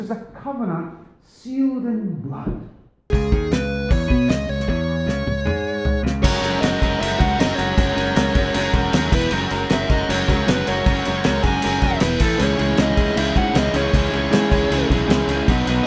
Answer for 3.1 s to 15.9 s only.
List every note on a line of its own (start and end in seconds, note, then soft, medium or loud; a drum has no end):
3.10 3.31 C#2 medium
3.10 3.31 C#3 loud
3.10 3.52 G#4 medium
3.10 kick medium
3.14 open hi-hat soft
3.32 3.50 D#2 medium
3.32 3.51 D#3 medium
3.32 kick loud
3.51 3.88 C#2 medium
3.51 3.89 C#3 medium
3.51 3.92 B4 medium
3.51 snare loud
3.51 open hi-hat soft
3.89 4.08 E2 medium
3.89 4.08 E3 medium
3.89 4.29 C#5 medium
3.89 kick loud
3.89 open hi-hat medium
4.08 4.28 B2 medium
4.08 4.28 B3 loud
4.08 kick medium
4.28 4.48 C#2 medium
4.28 4.47 C#3 medium
4.28 4.49 D#5 medium
4.28 snare loud
4.28 open hi-hat medium
4.48 4.67 C#2 medium
4.48 4.64 C#3 medium
4.48 4.68 C#5 medium
4.60 snare soft
4.68 5.05 E2 medium
4.68 5.06 E3 medium
4.68 6.00 C#5 medium
4.68 kick medium
5.06 5.25 C#2 medium
5.06 5.26 C#3 medium
5.06 snare medium
5.26 5.44 C#2 medium
5.26 5.42 C#3 medium
5.26 mid tom medium
5.45 5.99 G#2 medium
5.45 6.03 G#3 medium
5.45 mid tom medium
5.85 floor tom medium
6.03 6.21 C#2 medium
6.03 6.22 C#3 medium
6.03 snare medium
6.22 6.37 F#1 loud
6.22 6.42 F#3 loud
6.22 6.43 G#3 loud
6.22 6.57 C#4 medium
6.22 6.43 C#4 loud
6.22 6.43 F#4 loud
6.22 6.44 A#4 loud
6.22 6.63 C#5 medium
6.22 kick loud
6.22 crash loud
6.22 crash medium
6.42 6.56 F#1 medium
6.42 6.62 F#3 medium
6.42 6.63 G#3 medium
6.42 6.63 C#4 medium
6.42 6.63 F#4 medium
6.42 6.64 A#4 medium
6.42 crash medium
6.58 6.95 D#4 medium
6.58 7.01 D#5 medium
6.62 6.75 F#1 medium
6.62 6.81 F#3 loud
6.62 6.81 G#3 medium
6.62 6.81 C#4 medium
6.62 6.82 F#4 loud
6.62 6.82 A#4 loud
6.62 snare loud
6.62 crash medium
6.82 6.95 F#1 loud
6.82 6.99 F#3 medium
6.82 6.99 G#3 medium
6.82 6.99 C#4 medium
6.82 7.00 F#4 medium
6.82 7.00 A#4 medium
6.82 kick medium
6.82 crash medium
6.99 7.14 F#1 medium
6.99 7.19 F#3 medium
6.99 7.19 G#3 medium
6.99 7.20 C#4 medium
6.99 7.17 E4 loud
6.99 7.20 F#4 medium
6.99 7.21 A#4 loud
6.99 7.19 E5 loud
6.99 crash medium
7.18 7.33 C#2 loud
7.18 7.38 F#3 loud
7.18 7.39 G#3 loud
7.18 7.39 C#4 loud
7.18 7.37 F#4 medium
7.18 7.40 F#4 medium
7.18 7.40 A#4 loud
7.18 7.40 F#5 loud
7.18 kick medium
7.18 crash medium
7.37 7.52 F#1 loud
7.37 7.56 F#3 loud
7.37 7.56 G#3 medium
7.37 7.57 C#4 loud
7.37 7.54 D#4 medium
7.37 7.57 F#4 loud
7.37 7.57 A#4 loud
7.37 7.55 D#5 loud
7.37 snare loud
7.37 crash medium
7.54 7.76 F#3 medium
7.54 7.75 G#3 medium
7.54 8.72 C#4 medium
7.54 7.76 C#4 medium
7.54 8.72 C#5 medium
7.58 7.72 F#1 medium
7.58 7.76 F#4 loud
7.58 7.76 A#4 medium
7.58 crash medium
7.77 7.91 F#1 loud
7.77 7.94 F#3 medium
7.77 7.95 G#3 loud
7.77 7.95 C#4 loud
7.77 7.96 F#4 loud
7.77 7.96 A#4 loud
7.77 kick loud
7.77 crash medium
7.96 8.10 F#1 medium
7.96 8.14 F#3 medium
7.96 8.15 G#3 medium
7.96 8.15 C#4 medium
7.96 8.15 F#4 medium
7.96 8.15 A#4 medium
7.96 crash medium
8.15 8.29 C#2 medium
8.15 8.34 F#3 medium
8.15 8.33 G#3 loud
8.15 8.34 C#4 loud
8.15 8.35 F#4 loud
8.15 8.35 A#4 loud
8.15 snare loud
8.15 crash medium
8.35 8.49 F#1 loud
8.35 8.52 F#3 medium
8.35 8.53 G#3 medium
8.35 8.53 C#4 medium
8.35 8.53 F#4 medium
8.35 8.54 A#4 loud
8.35 kick medium
8.35 crash medium
8.54 8.68 F#1 medium
8.54 8.72 F#3 medium
8.54 8.71 G#3 medium
8.54 8.71 C#4 medium
8.54 8.72 F#4 medium
8.54 8.73 A#4 medium
8.54 crash medium
8.73 8.87 E1 loud
8.73 8.90 F#3 medium
8.73 8.91 G#3 medium
8.73 8.91 C#4 medium
8.73 8.91 F#4 loud
8.73 8.91 A#4 loud
8.73 kick medium
8.73 crash medium
8.92 9.07 D#2 loud
8.92 9.10 F#3 medium
8.92 9.11 G#3 medium
8.92 9.11 C#4 loud
8.92 9.11 F#4 loud
8.92 9.11 A#4 loud
8.92 snare loud
8.92 crash medium
9.10 9.26 E1 medium
9.10 9.29 E3 medium
9.10 9.30 B3 loud
9.10 9.30 E4 loud
9.10 9.31 B4 loud
9.10 kick loud
9.10 crash medium
9.30 9.45 F#1 loud
9.30 9.50 F#3 loud
9.30 9.50 G#3 loud
9.30 9.50 C#4 medium
9.30 9.51 F#4 loud
9.30 9.51 A#4 loud
9.30 crash medium
9.50 9.64 F#1 medium
9.50 9.68 F#3 medium
9.50 9.68 G#3 medium
9.50 9.69 C#4 medium
9.50 9.70 F#4 loud
9.50 9.70 A#4 medium
9.50 crash medium
9.69 9.84 F#1 medium
9.69 9.88 F#3 loud
9.69 9.89 G#3 loud
9.69 9.89 C#4 medium
9.69 9.89 F#4 loud
9.69 9.89 A#4 loud
9.69 snare loud
9.69 crash medium
9.73 9.93 E4 medium
9.73 9.90 E5 medium
9.89 10.03 F#1 medium
9.89 10.07 F#3 medium
9.89 10.07 G#3 medium
9.89 10.08 C#4 medium
9.89 10.08 F#4 medium
9.89 10.09 A#4 loud
9.89 10.10 D#5 medium
9.89 kick medium
9.89 crash medium
9.93 10.12 D#4 medium
10.08 10.22 F#1 medium
10.08 10.26 F#3 medium
10.08 10.26 G#3 medium
10.08 10.27 C#4 medium
10.08 10.28 F#4 medium
10.08 10.28 A#4 medium
10.08 10.29 C#5 medium
10.08 crash medium
10.12 10.30 C#4 medium
10.27 10.42 C#2 loud
10.27 10.46 F#3 medium
10.27 10.46 G#3 medium
10.27 10.46 C#4 medium
10.27 10.47 F#4 loud
10.27 10.47 A#4 loud
10.27 kick medium
10.27 crash medium
10.31 10.49 C#4 medium
10.31 10.50 C#5 medium
10.47 10.62 F#1 loud
10.47 10.65 F#3 medium
10.47 10.66 G#3 medium
10.47 10.67 B3 medium
10.47 10.66 C#4 loud
10.47 10.67 F#4 loud
10.47 10.67 A#4 loud
10.47 10.68 B4 medium
10.47 snare loud
10.47 crash medium
10.67 10.81 F#1 medium
10.67 10.84 F#3 medium
10.67 10.85 G#3 medium
10.67 10.85 C#4 medium
10.67 11.44 C#4 medium
10.67 10.86 F#4 loud
10.67 10.86 A#4 medium
10.67 11.46 C#5 loud
10.67 crash medium
10.85 10.99 F#1 loud
10.85 11.05 F#3 medium
10.85 11.05 G#3 medium
10.85 11.05 C#4 loud
10.85 11.06 F#4 loud
10.85 11.06 A#4 loud
10.85 kick loud
10.85 crash medium
11.05 11.20 F#1 medium
11.05 11.24 F#3 medium
11.05 11.23 G#3 medium
11.05 11.25 C#4 medium
11.05 11.25 F#4 medium
11.05 11.24 A#4 medium
11.05 crash medium
11.24 11.39 C#2 medium
11.24 11.42 F#3 medium
11.24 11.42 G#3 loud
11.24 11.43 C#4 medium
11.24 11.43 F#4 loud
11.24 11.43 A#4 loud
11.24 snare loud
11.24 crash medium
11.43 11.57 F#1 loud
11.43 11.63 F#3 medium
11.43 11.63 G#3 medium
11.43 11.64 C#4 medium
11.43 11.63 F#4 medium
11.43 11.97 G#4 medium
11.43 11.64 A#4 loud
11.43 11.97 G#5 loud
11.43 kick medium
11.43 crash medium
11.62 11.78 F#1 medium
11.62 11.81 F#3 medium
11.62 11.81 G#3 medium
11.62 11.82 C#4 loud
11.62 11.82 F#4 loud
11.62 11.82 A#4 medium
11.62 crash medium
11.82 11.96 E1 medium
11.82 12.00 F#3 medium
11.82 12.00 G#3 loud
11.82 12.01 C#4 loud
11.82 12.00 F#4 loud
11.82 12.01 A#4 loud
11.82 kick medium
11.82 crash medium
12.00 12.15 E1 loud
12.00 12.20 E3 loud
12.00 12.19 B3 medium
12.00 12.20 E4 loud
12.00 12.19 B4 loud
12.00 snare loud
12.00 crash medium
12.20 12.33 A1 medium
12.20 12.38 A2 medium
12.20 12.39 E3 loud
12.20 12.38 A3 loud
12.20 12.39 E4 loud
12.20 12.39 A4 loud
12.20 kick medium
12.20 crash medium
12.38 12.53 C#2 loud
12.38 12.56 C#3 medium
12.38 12.57 E3 medium
12.38 12.57 G#3 medium
12.38 12.58 C#4 loud
12.38 12.75 C#4 medium
12.38 12.58 E4 medium
12.38 12.58 G#4 medium
12.38 12.79 C#5 medium
12.38 crash medium
12.57 12.73 C#2 medium
12.57 12.77 C#3 medium
12.57 12.77 E3 medium
12.57 12.77 G#3 medium
12.57 12.77 C#4 medium
12.57 12.78 E4 medium
12.57 12.78 G#4 medium
12.57 crash medium
12.77 12.92 C#2 medium
12.77 12.96 C#3 medium
12.77 12.97 E3 loud
12.77 12.96 G#3 medium
12.77 12.97 C#4 loud
12.77 13.14 D#4 medium
12.77 12.97 E4 loud
12.77 12.98 G#4 loud
12.77 13.17 D#5 medium
12.77 snare loud
12.77 crash medium
12.96 13.11 C#2 loud
12.96 13.15 C#3 medium
12.96 13.16 E3 medium
12.96 13.15 G#3 medium
12.96 13.16 C#4 medium
12.96 13.16 E4 medium
12.96 13.16 G#4 medium
12.96 kick medium
12.96 crash medium
13.16 13.30 C#2 medium
13.16 13.34 C#3 medium
13.16 13.35 E3 medium
13.16 13.34 G#3 medium
13.16 13.34 C#4 medium
13.16 13.35 E4 medium
13.16 13.36 E4 medium
13.16 13.35 G#4 loud
13.16 13.37 E5 loud
13.16 crash medium
13.35 13.49 G#2 medium
13.35 13.52 C#3 loud
13.35 13.53 E3 medium
13.35 13.52 G#3 medium
13.35 13.52 C#4 loud
13.35 13.52 E4 loud
13.35 13.54 F#4 medium
13.35 13.53 G#4 loud
13.35 13.58 F#5 loud
13.35 kick medium
13.35 crash medium
13.53 13.68 C#2 loud
13.53 13.71 C#3 loud
13.53 13.75 E3 loud
13.53 13.72 G#3 loud
13.53 13.73 C#4 loud
13.53 13.73 E4 medium
13.53 13.73 G#4 loud
13.53 snare loud
13.53 crash medium
13.58 13.76 D#4 medium
13.58 13.76 D#5 medium
13.73 13.87 C#2 medium
13.73 13.90 C#3 medium
13.73 13.92 E3 medium
13.73 13.91 G#3 medium
13.73 13.91 C#4 loud
13.73 14.86 C#4 medium
13.73 13.92 E4 medium
13.73 13.92 G#4 loud
13.73 14.86 C#5 medium
13.73 crash medium
13.92 14.07 C#2 loud
13.92 14.09 C#3 loud
13.92 14.12 E3 medium
13.92 14.10 G#3 medium
13.92 14.11 C#4 loud
13.92 14.11 E4 medium
13.92 14.11 G#4 loud
13.92 kick loud
13.92 crash medium
14.11 14.26 C#2 medium
14.11 14.29 C#3 medium
14.11 14.30 E3 medium
14.11 14.29 G#3 medium
14.11 14.29 C#4 medium
14.11 14.30 E4 medium
14.11 14.30 G#4 medium
14.11 crash medium
14.30 14.45 G#2 medium
14.30 14.49 C#3 medium
14.30 14.50 E3 medium
14.30 14.50 G#3 loud
14.30 14.50 C#4 medium
14.30 14.50 E4 medium
14.30 14.51 G#4 loud
14.30 snare loud
14.30 crash medium
14.51 14.65 C#2 medium
14.51 14.69 C#3 medium
14.51 14.70 E3 medium
14.51 14.70 G#3 medium
14.51 14.70 C#4 medium
14.51 14.71 E4 medium
14.51 14.70 G#4 loud
14.51 kick medium
14.51 crash medium
14.70 14.84 C#2 medium
14.70 14.88 C#3 medium
14.70 14.90 E3 loud
14.70 14.88 G#3 medium
14.70 14.89 C#4 medium
14.70 14.88 E4 medium
14.70 14.89 G#4 loud
14.70 crash medium
14.89 15.03 B1 loud
14.89 15.06 C#3 medium
14.89 15.09 E3 medium
14.89 15.07 G#3 loud
14.89 15.07 C#4 loud
14.89 15.07 E4 loud
14.89 15.08 G#4 loud
14.89 kick medium
14.89 crash medium
15.07 15.22 C#2 loud
15.07 15.27 C#3 loud
15.07 15.29 E3 loud
15.07 15.28 G#3 loud
15.07 15.28 C#4 loud
15.07 15.28 E4 loud
15.07 15.28 G#4 loud
15.07 snare loud
15.07 crash medium
15.28 15.41 C#2 loud
15.28 15.46 C#3 medium
15.28 15.47 E3 medium
15.28 15.46 G#3 loud
15.28 15.46 C#4 medium
15.28 15.47 E4 loud
15.28 15.47 G#4 medium
15.28 crash medium
15.48 15.61 B1 loud
15.48 15.66 B2 loud
15.48 15.67 D#3 medium
15.48 15.67 F#3 medium
15.48 15.68 B3 loud
15.48 15.68 D#4 loud
15.48 15.66 F#4 loud
15.48 15.68 B4 loud
15.48 kick loud
15.48 crash medium
15.66 15.80 B1 medium
15.66 15.85 B2 medium
15.66 15.85 D#3 medium
15.66 15.85 F#3 medium
15.66 15.85 B3 medium
15.66 15.86 D#4 medium
15.66 15.84 F#4 medium
15.66 15.86 B4 medium
15.66 crash medium
15.83 15.87 D#4 medium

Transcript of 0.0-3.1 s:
is a covenant sealed in blood.